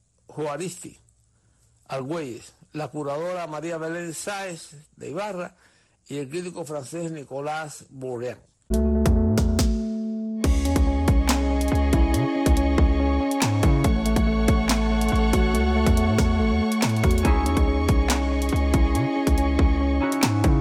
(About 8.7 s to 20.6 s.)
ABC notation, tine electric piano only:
X:1
M:4/4
L:1/8
Q:1/4=141
K:C#m
V:1 name="Tine electric piano"
[A,F] A, A,6 | C C C2 C C2 E | C C C2 C C2 E | A, A, A,2 A, A,2 F |
A, A, A,2 A, A,2 F | C C C2 C C2 E | C C C2 C C2 E |]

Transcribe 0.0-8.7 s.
Juaristi Argüelles, la curadora María Belén Sáez de Ibarra y el crítico francés Nicolás Bourrian,